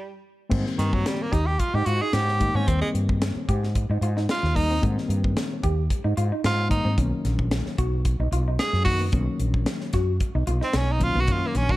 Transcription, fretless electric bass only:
0.52 G#2
0.78 G2
1.32 D#2
1.74 G#2
1.86 G#2
2.13 G#2
2.54 G#2
2.68 D#2
2.94 G2
3.36 muted fretless electric bass stroke
3.49 G#2
3.90 G#2
4.01 G#2
4.43 D#2
4.83 G#2
5.09 G2
5.63 D#2
6.04 G#2
6.17 G#2
6.44 G#2
6.85 G#2
6.98 B1
7.25 A#1
7.79 B1
8.20 B1
8.32 B1
8.73 F#2
9.13 B1
9.40 A#1
9.94 F#2
10.35 B1
10.47 B1
10.74 B1
11.15 B1
11.28 F#2
11.55 A#1

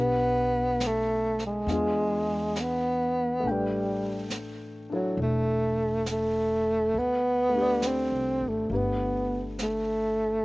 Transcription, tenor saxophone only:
0.00 B3
0.87 A3
1.46 G#3
2.61 B3
3.51 G3
4.94 F#3
5.22 A3
6.11 A3
6.99 B3
7.87 C4
8.49 A3
8.72 A#3 B3
9.62 A3

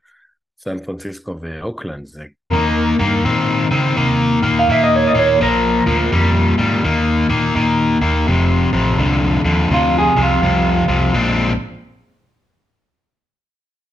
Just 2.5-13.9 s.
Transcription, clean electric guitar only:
Already playing: A#4
4.59 F5
4.72 E5
4.84 D#5
4.96 C#5
5.07 D#5
5.19 C#5
5.43 A#4
9.74 F4
9.98 G#4
10.23 F4

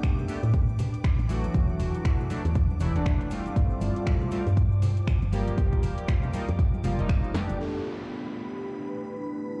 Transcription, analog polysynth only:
Already playing: A3 B3 D4 G4
0.28 A3 B3 D4 G4
1.28 E3 F#3 A3 F#4
2.30 E3 F#3 A3 D4
2.80 E3 F#3 A3 E4
2.95 E3 F#3 A3 D4
3.30 G3 A3 C4 F4
4.31 G3 A3 C4 F4
5.32 F3 G3 A#3 G4
6.33 F3 G3 A#3 D#4
6.83 F3 G3 A#3 F4
6.98 F3 G3 A#3 D#4
7.34 A3 B3 D4 G4
7.58 A3 B3 D4 G4

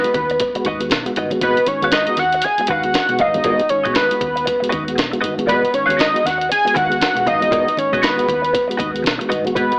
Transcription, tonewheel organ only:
0.04 G#3 B3 F#4
0.14 B3 F#4
0.54 G#3 B3 F#4
0.65 G#2 D#3
0.80 G#3 B3 F#4
1.05 G#3 B3 F#4
1.16 G#2 D#3
1.31 G#3 B3 F#4
1.42 G#3 B3 F#4
1.67 G#2 D#3
1.82 G#3 B3 F#4
1.92 G#2 D#3
2.08 G#3 B3 F#4
2.18 B3 F#4
2.59 G#3 B3 F#4
2.69 G#2 D#3
2.84 G#3 B3 F#4
3.09 G#3 B3 F#4
3.20 G#2 D#3
3.34 G#3 B3 F#4
3.44 G#3 B3 F#4
3.70 G#2 D#3
3.85 G#3 B3 F#4
3.96 G#2 D#3
4.11 G#3 B3 F#4
4.22 B3 F#4
4.62 G#3 B3 F#4
4.72 G#2 D#3
4.88 G#3 B3 F#4
5.13 G#3 B3 F#4
5.23 G#2 D#3
5.38 G#3 B3 F#4
5.48 G#3 B3 F#4
5.74 G#2 D#3
5.89 G#3 B3 F#4
6.00 G#2 D#3
6.14 G#3 B3 F#4
6.24 B3 F#4
6.65 G#3 B3 F#4
6.75 G#2 D#3
6.89 G#3 B3 F#4
7.15 G#3 B3 F#4
7.26 G#2 D#3
7.41 G#3 B3 F#4
7.51 G#3 B3 F#4
7.77 G#2 D#3
7.92 G#3 B3 F#4
8.02 G#2 D#3
8.17 G#3 B3 F#4
8.28 B3 F#4
8.69 G#3 B3 F#4
8.79 G#2 D#3
8.94 G#3 B3 F#4
9.20 G#3 B3 F#4
9.31 G#2 D#3
9.45 G#3 B3 F#4
9.56 G#3 B3 F#4

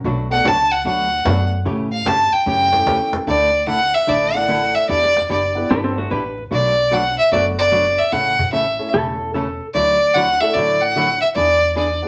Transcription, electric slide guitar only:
5.71 D4 B4
5.84 C4 A4
5.98 A3 F#4
6.11 B4
8.94 A4
9.34 A4

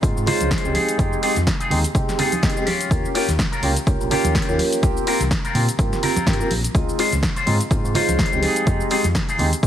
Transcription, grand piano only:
0.02 G#3 C4 D#4 F4
0.26 G#3 D#4 F4 C5
0.64 G#3 C4 D#4 G4
0.98 G#3 C4 D#4 G4
1.22 G#3 C4 D#4 G4
1.71 G#3 C4 D#4 G4
1.95 G#3 C4 D#4 G4
2.19 G#3 C4 D#4 G4
2.43 G#3 C4 D#4 G4
2.56 G#3 C4 D#4 G4
2.91 A#3 C#4 F4 G4
3.15 A#3 C#4 F4 G4
3.63 A#3 C#4 F4 G4
3.87 A#3 C#4 F4 G4
4.11 A#3 C#4 F4 G4
4.48 A#3 C#4 F4 G4
4.83 A#3 C4 F4 G4
5.07 A#3 C4 F4 G4
5.55 A#3 C4 F4 G4
5.79 A#3 C4 F4 G4
6.03 A#3 C4 F4 G4
6.27 A#3 C4 F4 G4
6.40 A#3 C4 F4 G4
6.75 G#3 C4 D#4 F4
6.99 G#3 C4 D#4 F4
7.46 G#3 C4 D#4 F4
7.70 G#3 C4 D#4 F4
7.95 G#3 D#4 F4 C5
8.32 G#3 C4 D#4 G4
8.66 G#3 C4 D#4 G4
8.90 G#3 C4 D#4 G4
9.39 G#3 C4 D#4 G4
9.63 G#3 C4 D#4 G4

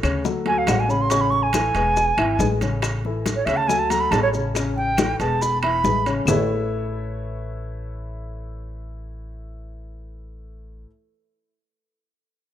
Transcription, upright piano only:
0.03 C#3 C#4 C#5
0.25 F#3 F#4 A4
0.45 F#3 F#4 A4
0.88 C#3 C#4 C#5
1.11 C#3 C#4 C#5
1.54 E3 E4 A4
1.75 G#3 G#4 B4
2.18 E3 E4 E5
2.40 G#3 G#4 B4
2.61 C#3 C#4 C#5
3.05 E3 E4 A4
3.48 C#3 C#4 C#5
3.68 F#3 F#4 A4
3.90 F#3 F#4 A4
4.33 C#3 C#4 C#5
4.55 C#3 C#4 C#5
4.99 E3 E4 A4
5.20 G#3 G#4 B4
5.63 E3 E4 E5
5.86 G#3 G#4 B4
6.06 C#3 C#4 C#5
6.28 A3 E4 A4 B4 C#5 E5

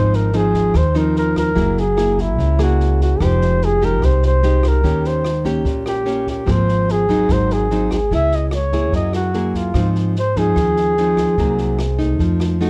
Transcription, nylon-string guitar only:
Already playing: G#2 F3 C4 D#4
0.34 F3 C4 D#4
0.74 D#3
0.94 F3 C4 D#4
1.55 F#3 A#3 E4 G#4
1.97 A#3 E4 G#4
2.39 C#3
2.59 A#3 E4 G#4
3.21 F3 G#3 D#4 G4
3.82 G#3 D#4 G4
4.02 C3
4.43 G#3 D#4 G4
4.84 D#3 A#3 C#4 G4
5.45 A#3 C#4 G4
5.65 A#2
6.06 A#3 C#4 G4
6.46 G#2 F3 A#3 C4
7.09 F#3 C4 D#4
7.30 G#2
7.71 F#3 C4 D#4
8.12 C#3 B3 E4 G#4
8.73 A#3 E4 G#4
8.93 F#3
9.34 A#3 E4 G#4
9.75 G#2 F3 C4 D#4
10.37 F3 C4 D#4
10.58 D#3
10.98 F3 C4 D#4
11.38 C3 F#3 A#3 D#4
11.98 A3 D#4
12.20 F3
12.61 A3 D#4 F#4

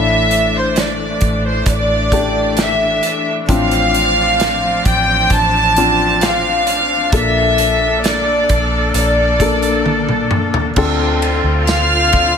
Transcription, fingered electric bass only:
Already playing: A1
1.21 A1
1.66 A1
3.48 A1
4.85 A1
5.30 A1
7.12 A#1
8.50 A#1
8.94 A#1
10.77 D2
11.44 D2

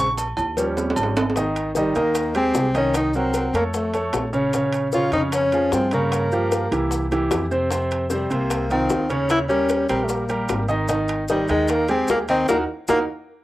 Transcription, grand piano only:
0.00 C#6
0.57 F3 G3 C#4
1.37 D#3 D#4 D#5
1.76 D#3 D#4 D#5
1.96 D#3 D#4 D#5
2.35 G#3 G4 G#4
2.74 D#3 D#4 D#5
3.15 F#3 F#4 A#4
3.54 A3 A4 C#5
3.93 A3 A4 C#5
4.33 C#3 C#4 C#5
4.54 C#3 C#4 C#5
4.93 C#3 C#4 C#5
5.14 C#3 C#4 C#5
5.53 F3 F4 G#4
5.93 C#3 C#4 C#5
6.32 F3 F4 G4
6.71 E3 E4 G4
7.12 E3 E4 G4
7.51 C3 C4 C5
7.71 C3 C4 C5
8.10 C3 C4 C5
8.30 C3 C4 C5
8.70 D#3 D#4 F4
9.10 C#3 C#4 C#5
9.49 G3 G4 A#4
9.89 G3 G4 A#4
10.29 G3 G4 A#4
10.68 D#3 D#4 D#5
10.89 D#3 D#4 D#5
11.29 D#3 D#4 D#5
11.49 D#3 D#4 D#5
11.89 G#3 G4 G#4
12.29 D#3 D#4 D#5
12.49 D#4 F#4 A#4
12.89 D#4 F#4 A#4

